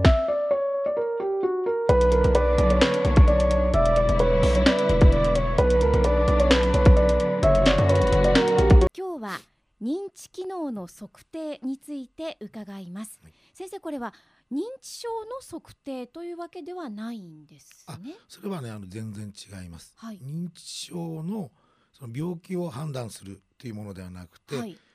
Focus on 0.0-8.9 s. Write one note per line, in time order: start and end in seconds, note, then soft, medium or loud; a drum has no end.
0.04 0.25 E5 medium
0.04 kick loud
0.04 snare medium
0.28 0.48 D5 medium
0.51 0.84 C#5 medium
0.86 0.95 D5 medium
0.97 1.17 A#4 medium
1.20 1.40 G4 medium
1.43 1.63 F#4 medium
1.66 1.86 A#4 medium
1.89 2.23 B1 loud
1.89 3.72 D3 medium
1.89 3.72 F#3 medium
1.89 3.72 B3 medium
1.89 3.72 D4 medium
1.89 2.32 B4 loud
1.89 2.09 B4 medium
1.89 closed hi-hat medium
2.01 closed hi-hat medium
2.12 2.32 A#4 medium
2.12 closed hi-hat medium
2.24 2.57 B1 loud
2.24 closed hi-hat soft
2.35 2.68 B4 medium
2.35 2.79 D5 medium
2.35 closed hi-hat medium
2.58 2.80 B1 loud
2.58 closed hi-hat medium
2.70 2.80 C#5 medium
2.70 closed hi-hat medium
2.81 3.02 B4 medium
2.81 3.70 C#5 loud
2.81 snare loud
2.81 closed hi-hat medium
2.94 closed hi-hat medium
3.05 3.71 B1 loud
3.05 3.25 C#5 medium
3.05 closed hi-hat medium
3.16 kick loud
3.16 closed hi-hat medium
3.27 3.71 D5 medium
3.27 closed hi-hat soft
3.40 closed hi-hat medium
3.51 closed hi-hat medium
3.73 4.08 E1 loud
3.73 5.57 D3 medium
3.73 5.57 G3 medium
3.73 7.39 B3 medium
3.73 5.57 E4 medium
3.73 4.17 D5 loud
3.73 3.94 E5 medium
3.73 closed hi-hat medium
3.86 closed hi-hat medium
3.96 4.17 D5 medium
3.96 closed hi-hat medium
4.09 4.42 E1 loud
4.09 closed hi-hat soft
4.19 4.53 B4 medium
4.19 4.63 C#5 medium
4.19 closed hi-hat medium
4.43 4.65 B1 loud
4.43 open hi-hat medium
4.55 4.65 C#5 medium
4.55 closed hi-hat medium
4.66 5.09 B4 medium
4.66 5.31 D5 medium
4.66 snare loud
4.66 closed hi-hat medium
4.78 closed hi-hat medium
4.89 5.56 E1 loud
4.89 closed hi-hat medium
5.01 kick loud
5.01 closed hi-hat medium
5.12 5.34 D5 medium
5.12 closed hi-hat soft
5.24 closed hi-hat medium
5.35 5.57 C#5 medium
5.35 5.55 C#5 medium
5.35 closed hi-hat medium
5.58 5.83 B1 loud
5.58 8.88 D3 medium
5.58 8.88 F#3 medium
5.58 7.41 D4 medium
5.58 6.02 B4 loud
5.58 5.79 B4 medium
5.58 closed hi-hat medium
5.70 closed hi-hat medium
5.81 5.93 C#2 loud
5.81 6.02 A#4 medium
5.81 closed hi-hat medium
5.93 6.26 B1 loud
5.93 closed hi-hat soft
6.04 6.38 B4 medium
6.04 6.48 D5 medium
6.04 closed hi-hat medium
6.28 6.72 B1 loud
6.28 closed hi-hat medium
6.39 6.49 C#5 medium
6.39 closed hi-hat medium
6.50 6.71 B4 medium
6.50 7.39 B4 loud
6.50 snare loud
6.50 closed hi-hat medium
6.63 closed hi-hat medium
6.74 7.18 B1 loud
6.74 6.94 C#5 medium
6.74 closed hi-hat medium
6.85 kick loud
6.85 closed hi-hat medium
6.97 7.40 D5 medium
6.97 closed hi-hat soft
7.09 closed hi-hat medium
7.20 closed hi-hat medium
7.43 7.77 F#1 loud
7.43 8.88 A#2 medium
7.43 8.88 F#4 medium
7.43 7.86 C#5 medium
7.43 7.63 E5 medium
7.43 closed hi-hat medium
7.55 closed hi-hat medium
7.66 7.86 D5 medium
7.66 snare medium
7.66 closed hi-hat medium
7.78 8.03 F#2 loud
7.78 closed hi-hat soft
7.89 8.32 B4 medium
7.89 8.22 C#5 medium
7.89 closed hi-hat medium
7.95 closed hi-hat medium
8.01 8.12 G1 loud
8.01 closed hi-hat medium
8.07 closed hi-hat soft
8.12 8.34 F#1 loud
8.12 closed hi-hat medium
8.24 8.34 D5 medium
8.24 closed hi-hat medium
8.35 8.55 A#4 medium
8.35 8.79 A#4 loud
8.35 snare loud
8.35 closed hi-hat medium
8.48 closed hi-hat medium
8.58 8.88 A#1 loud
8.58 8.79 G4 medium
8.58 closed hi-hat medium
8.70 kick loud
8.70 closed hi-hat medium
8.81 8.88 F#4 medium
8.81 8.88 C#5 medium
8.81 closed hi-hat medium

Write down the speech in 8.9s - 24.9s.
今日は認知機能の測定について伺います、はい、先生これは認知症の測定というわけではないんですね。それはねあの全然違います。はい、認知症のその病気を判断するというものではなくて、はい、